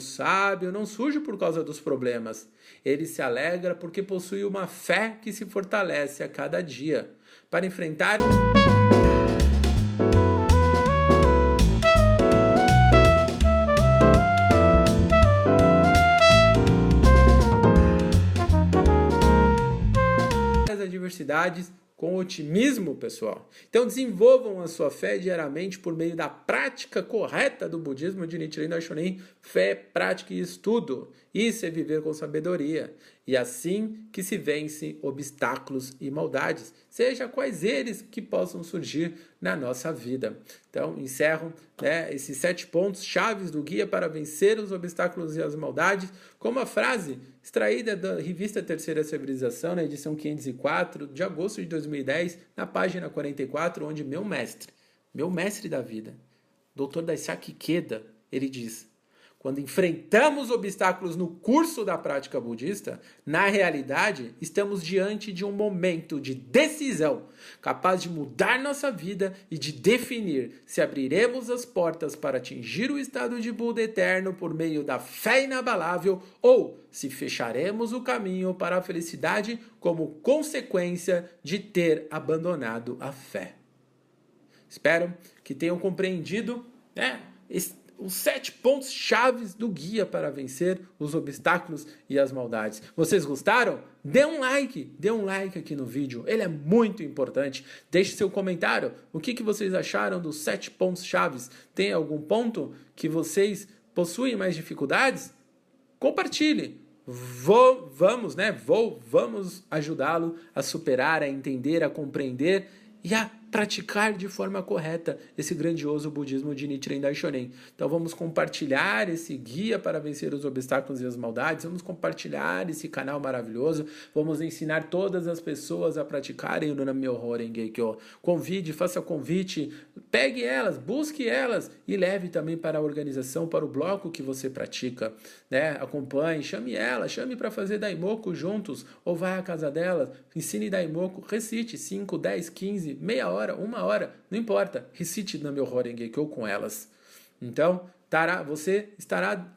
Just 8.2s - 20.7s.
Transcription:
8.20 B4
8.30 A1, hi-hat pedal, high tom
8.55 C#5, high tom
8.66 G#1 B4, snare
8.90 F#3 B3 E4 A4 C#5, snare
9.03 A1, kick, crash
9.26 snare
9.39 C#2, hi-hat pedal, ride
9.52 snare
9.64 snare, ride
9.76 G#2, hi-hat pedal
9.99 F#3 B3 E4 A4 C#5
10.12 F#2 B4, ride
10.38 A4
10.48 E2, hi-hat pedal, ride
10.53 B4
10.61 snare
10.73 snare
10.85 D#2 C#5, ride
11.09 F#3 B3 E4 A4 C#5, snare
11.22 C#2 B4, ride
11.59 A1, hi-hat pedal, ride
11.82 E5, muted upright bass stroke, ride
11.95 G#1 D#5, hi-hat pedal
12.18 F#3 B3 E4 A4 C#5 E5, muted upright bass stroke, ride
12.31 A1, ride
12.55 F#5, muted upright bass stroke, snare
12.68 B1, hi-hat pedal, ride
12.92 F#3 B3 E4 A4 C#5 E5, ride
13.04 E2, hi-hat pedal, ride
13.16 snare
13.28 snare, ride
13.40 D2 E5, ride
13.67 D5
13.77 C2 E5, hi-hat pedal, ride
14.00 E3 A3 D4 G4 C5, ride
14.14 G2 F5, hi-hat pedal, ride
14.37 ride
14.50 F2 F3 B3 E4 A4 D5 E5, snare, ride
14.73 muted upright bass stroke, kick
14.85 A2, hi-hat pedal, ride
14.97 F2
15.10 D2 E5, ride
15.22 G2 D5, ride
15.45 D3 G3 C4 F4 B4 E5
15.58 F2, ride
15.83 F5, snare
15.94 E2, hi-hat pedal, ride
16.18 E5, ride
16.30 A1, hi-hat pedal, ride
16.54 D3 G3 C4 F4 A#4, ride
16.66 A#1, ride
16.90 kick, ride
17.03 C2 C5, snare, hi-hat pedal
17.15 snare
17.27 snare
17.39 D2 A#4, snare, hi-hat pedal
17.52 floor tom
17.63 F3 A#3 D#4 G#4 C5, floor tom
17.76 D#2, kick, crash
17.99 ride
18.12 F#2, hi-hat pedal, ride
18.36 F4, snare, ride
18.48 F2, hi-hat pedal
18.53 D#4
18.73 D#3 G#3 C#4 F#4 A#4, ride
18.84 D#2 G#4, ride
19.09 A#4, snare
19.21 C#2 F3 A#3 D#4 G#4 C5, hi-hat pedal, ride
19.58 C2, ride
19.70 A#1
19.82 G#1
19.93 A#1 C5, ride
20.18 snare
20.30 C#2 A#4, hi-hat pedal, ride
20.54 kick, ride

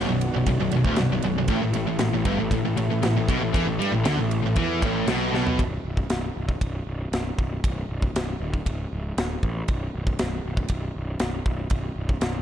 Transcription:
Already playing: B3 F#4 C#5 D5
0.07 B0
0.12 B1
0.21 ride
0.33 B0 B1
0.46 B0 B1, kick, ride
0.59 B0 B1
0.71 B0, ride
0.76 B1
0.85 D1 D2, kick
0.96 B0, snare, ride
1.00 B1
1.10 B0 B1
1.22 B0 B1, ride
1.34 B0
1.38 B1
1.48 A1 A2 A3 E4 A4, kick, ride
1.60 A1 A2
1.72 A1 A2, ride
1.85 A1 A2
1.98 A1 A2, snare, ride
2.10 A1 A2
2.25 G1 G2, kick, ride
2.38 A1 A2
2.51 A1 A2, kick, ride
2.63 A1 A2
2.75 A1 A2, ride
2.89 A1 A2
3.02 A1 A2, snare, ride
3.16 A1 A2
3.29 B1 B2, kick, ride
3.40 A1 A2
3.53 E2 E3, kick, ride
3.65 A1 A2
3.78 G2 G3, ride
3.92 A1 A2
4.04 D2 D3, snare, ride
4.18 A1 A2
4.31 ride
4.42 A1 A2
4.56 E2 E3, kick, ride
4.82 A1 A2, kick, ride
5.07 B1 B2, snare, ride
5.11 B2
5.32 B1 B2, snare
5.36 B2
5.47 floor tom
5.59 B0, kick, ride bell
5.85 B0
5.97 kick
6.10 B0, snare, ride bell
6.37 B0
6.49 kick
6.61 B0, kick, ride bell
6.87 B0
7.12 B0, snare, ride bell
7.39 B0, kick
7.64 B0, kick, ride bell
7.89 B0
8.02 kick
8.15 B0, snare, ride bell
8.40 D1
8.54 kick
8.66 C#1, kick, ride bell
8.93 C#1
9.17 D1, snare, ride bell
9.43 A1, kick
9.68 B0, kick, ride bell
9.96 B0
10.07 kick
10.19 B0, snare, ride bell
10.46 B0
10.57 kick
10.68 B0, kick, ride bell
10.96 B0
11.19 B0, snare, ride bell
11.46 B0, kick
11.70 B0, kick, ride bell
11.96 B0
12.09 kick
12.21 B0, snare, ride bell

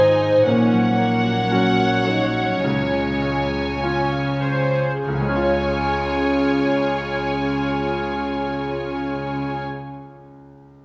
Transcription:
Already playing: G#1 G#2 D#3 G#3 C4 D#4 G#4 C5 D#5 G#5
0.21 D#4
0.45 A#1 A#2 C#4 A#4 C#5 F#5
0.72 F#3
0.97 A#3 C#4
1.24 F#4
1.50 F#3 C#4 F#4 F#5
1.78 C#5
2.06 D#4 F#4
2.33 C#4
2.62 C#2 C#3 G#3 F4 G#5
2.91 C#4
3.21 F4
3.52 C#5
3.80 C#4 F4 G#5
3.84 C#4
4.12 F5
4.42 C5 C#5
4.74 G#4
5.05 C#2 C#3 C#4 F4 G#4 C#5 G#5
5.13 C#3 G#3
5.20 G#3 C#4
5.27 C#4 F4
5.34 F4 C#5
5.43 C#5

